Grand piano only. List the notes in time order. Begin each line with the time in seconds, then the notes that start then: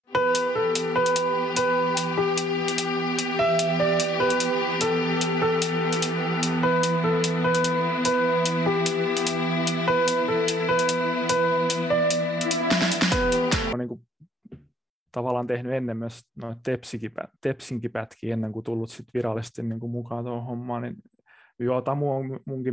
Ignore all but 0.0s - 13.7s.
0.15 B4
0.55 A4
0.96 B4
1.56 B4
2.17 G4
3.39 E5
3.79 D5
4.20 B4
4.81 A4
5.42 A4
6.63 B4
7.04 A4
7.44 B4
8.05 B4
8.66 G4
9.88 B4
10.28 A4
10.69 B4
11.29 B4
11.90 D5
13.12 B3 B4
13.52 A3 A4